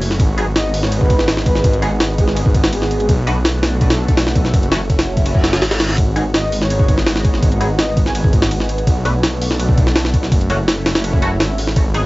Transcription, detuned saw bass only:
0.00 0.18 F#1 loud
0.20 1.63 G#1 loud
1.64 3.07 G#1 loud
3.09 4.52 B1 medium
4.53 5.61 F#1 loud
5.62 5.97 G#1 medium
5.98 7.41 G#1 loud
7.43 8.86 G#1 loud
8.87 10.30 B1 medium
10.32 11.40 F#1 medium
11.40 11.75 G#1 medium
11.76 12.06 G#1 loud

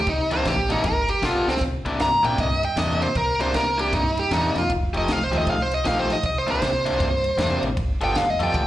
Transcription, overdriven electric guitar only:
0.31 0.54 C3 medium
0.31 0.53 E3 medium
0.31 0.53 A#3 medium
0.31 0.53 D4 medium
0.69 0.85 C3 medium
0.69 0.84 E3 medium
0.69 0.84 A#3 medium
0.69 0.84 D4 loud
1.22 1.51 G3 medium
1.22 1.51 B3 loud
1.22 1.52 F4 medium
1.22 1.52 A4 medium
1.85 2.08 C3 medium
1.85 2.07 A#3 medium
1.85 2.07 D4 medium
1.85 2.07 E4 medium
2.23 2.46 C3 medium
2.23 2.46 A#3 medium
2.23 2.46 D4 medium
2.23 2.45 E4 loud
2.76 3.05 C3 medium
2.76 3.06 A#3 loud
2.76 3.06 D4 loud
2.76 3.06 E4 medium
3.40 3.62 C3 medium
3.40 3.62 A#3 medium
3.40 3.62 D4 medium
3.40 3.61 E4 loud
3.78 4.00 C3 medium
3.78 4.00 A#3 medium
3.78 4.00 D4 loud
3.78 4.00 E4 loud
4.31 4.60 C3 loud
4.31 4.60 A#3 loud
4.31 4.60 D4 loud
4.31 4.60 E4 loud
4.93 5.16 F3 medium
4.93 5.16 A3 medium
4.93 5.15 D#4 medium
4.93 5.15 G4 loud
5.32 5.54 F3 medium
5.32 5.54 A3 medium
5.32 5.54 D#4 medium
5.32 5.54 G4 medium
5.84 6.13 F3 medium
5.84 6.13 A3 medium
5.84 6.14 D#4 loud
5.84 6.14 G4 medium
6.47 6.69 C3 medium
6.47 6.69 A#3 medium
6.47 6.69 D4 medium
6.47 6.69 E4 loud
6.86 7.08 C3 medium
6.86 7.08 A#3 medium
6.86 7.07 D4 medium
6.86 7.07 E4 loud
7.38 7.67 C3 medium
7.38 7.67 A#3 medium
7.38 7.67 D4 medium
7.38 7.67 E4 medium
8.01 8.23 G3 medium
8.01 8.23 B3 medium
8.01 8.23 F4 medium
8.01 8.23 A4 loud
8.40 8.62 G3 medium
8.40 8.62 B3 medium
8.40 8.62 F4 medium
8.40 8.61 A4 medium

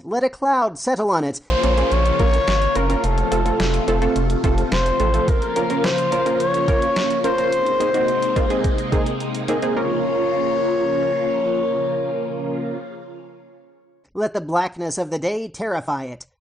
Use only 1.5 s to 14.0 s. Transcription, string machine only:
1.50 3.01 C#3 medium
1.50 3.01 F3 medium
1.50 3.01 A#3 medium
1.50 5.24 F4 medium
3.04 5.26 C3 medium
3.04 7.48 F3 medium
3.04 5.26 A3 medium
5.28 7.50 C#3 medium
5.28 9.73 A#3 medium
5.28 7.50 F4 medium
7.53 9.74 C3 medium
7.53 9.74 G#3 medium
7.53 9.74 D#4 medium
9.76 12.77 C#3 medium
9.76 12.77 F3 medium
9.76 12.77 A#3 medium
9.76 12.77 F4 medium

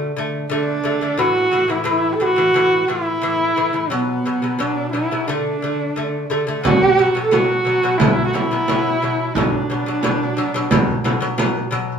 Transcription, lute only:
0.00 0.10 D3 medium
0.00 0.11 A3 medium
0.17 0.44 D3 medium
0.17 0.45 A3 medium
0.50 0.78 D3 medium
0.50 0.79 A3 medium
0.84 0.98 D3 medium
0.84 0.99 A3 medium
1.01 1.15 D3 medium
1.01 1.16 A3 medium
1.18 1.46 A2 medium
1.18 1.46 E3 medium
1.52 1.66 A2 medium
1.52 1.67 E3 medium
1.68 1.83 A2 medium
1.68 1.84 E3 medium
1.84 2.13 A2 medium
1.84 2.14 E3 medium
2.20 2.34 A2 medium
2.20 2.35 E3 medium
2.36 2.51 A2 medium
2.36 2.52 E3 medium
2.54 2.82 A2 medium
2.54 2.83 E3 medium
2.88 3.16 A2 medium
2.88 3.17 E3 medium
3.22 3.50 A2 medium
3.22 3.51 E3 medium
3.56 3.71 A2 medium
3.56 3.71 E3 medium
3.73 3.88 A2 medium
3.73 3.88 E3 medium
3.90 4.18 B2 medium
3.90 4.19 F#3 medium
4.26 4.39 B2 medium
4.26 4.40 F#3 medium
4.42 4.56 B2 medium
4.42 4.57 F#3 medium
4.59 4.87 B2 medium
4.59 4.87 F#3 medium
4.93 5.07 B2 medium
4.93 5.08 F#3 medium
5.11 5.25 B2 medium
5.11 5.25 F#3 medium
5.28 5.55 D3 medium
5.28 5.56 A3 medium
5.62 5.89 D3 medium
5.62 5.90 A3 medium
5.96 6.23 D3 medium
5.96 6.24 A3 medium
6.30 6.44 D3 medium
6.30 6.44 A3 medium
6.47 6.60 D3 medium
6.47 6.61 A3 medium
6.64 6.91 B2 medium
6.64 6.92 F#3 medium
6.98 7.11 B2 medium
6.98 7.12 F#3 medium
7.15 7.28 B2 medium
7.15 7.29 F#3 medium
7.31 7.59 B2 medium
7.31 7.59 F#3 medium
7.65 7.79 B2 medium
7.65 7.80 F#3 medium
7.83 7.97 B2 medium
7.83 7.97 F#3 medium
8.00 8.27 B2 medium
8.00 8.28 F#3 medium
8.34 8.47 B2 medium
8.34 8.48 F#3 medium
8.51 8.64 B2 medium
8.51 8.65 F#3 medium
8.68 8.95 B2 medium
8.68 8.96 F#3 medium
9.02 9.29 B2 medium
9.02 9.30 F#3 medium
9.36 9.63 B2 medium
9.36 9.64 F#3 medium
9.70 9.83 B2 medium
9.70 9.84 F#3 medium
9.86 10.00 B2 medium
9.86 10.01 F#3 medium
10.03 10.30 B2 medium
10.03 10.31 F#3 medium
10.37 10.50 B2 medium
10.37 10.51 F#3 medium
10.54 10.68 B2 medium
10.54 10.68 F#3 medium
10.71 10.98 B2 loud
10.71 10.99 F#3 loud
11.04 11.18 B2 medium
11.04 11.19 F#3 medium
11.20 11.35 B2 medium
11.20 11.35 F#3 medium
11.38 11.65 B2 loud
11.38 11.66 F#3 loud
11.71 11.98 B2 medium
11.71 11.98 F#3 medium

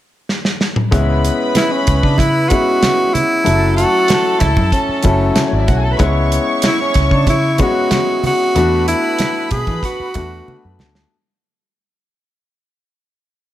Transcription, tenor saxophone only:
1.57 1.73 E4 medium
1.72 2.05 C#4 medium
2.03 2.20 D4 medium
2.18 2.50 E4 medium
2.49 3.15 F#4 loud
3.14 3.76 E4 medium
3.76 4.41 F#4 medium
4.40 4.72 E4 medium
4.73 5.65 C#4 medium
6.67 6.80 E4 medium
6.82 7.15 C#4 medium
7.14 7.29 D4 medium
7.30 7.63 E4 medium
7.61 8.24 F#4 medium
8.26 8.85 F#4 medium
8.88 9.48 E4 medium
9.52 9.81 G#4 medium
9.85 10.76 F#4 medium

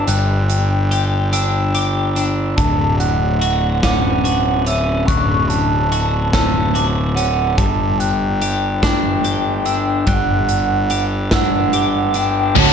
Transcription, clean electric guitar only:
0.00 1.32 D4 medium
0.00 0.90 G4 medium
0.08 2.17 G2 medium
0.91 1.73 G4 medium
1.33 2.16 D4 medium
1.75 2.58 G4 medium
2.16 3.83 D4 soft
2.58 4.67 D2 medium
3.41 4.24 F#4 medium
3.83 4.65 C#4 medium
4.25 5.91 F#4 medium
4.66 6.32 C#4 soft
5.08 7.17 D2 medium
5.92 6.74 F#4 medium
6.34 7.15 C#4 medium
6.75 7.61 F#4 medium
7.16 7.58 C#4 medium
7.58 9.66 G2 medium
8.42 9.24 G4 medium
8.83 9.65 D4 medium
9.25 10.90 G4 medium
9.66 11.31 D4 soft
10.08 12.15 G2 medium
10.91 11.72 G4 medium
11.32 12.14 D4 medium
11.73 12.56 G4 medium
12.16 12.57 D4 soft
12.57 12.73 D2 medium

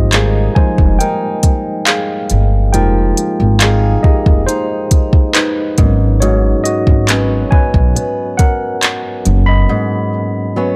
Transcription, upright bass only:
0.00 0.47 G#1 medium
0.56 muted upright bass stroke soft
0.79 0.97 F1 medium
2.31 2.74 G1 medium
2.74 3.11 F1 loud
3.40 3.95 G#1 medium
4.04 muted upright bass stroke soft
4.26 4.45 F1 medium
5.78 6.52 G#1 medium
6.87 7.43 G#1 medium
7.52 muted upright bass stroke soft
7.74 7.93 B1 medium
9.26 9.63 F#1 medium

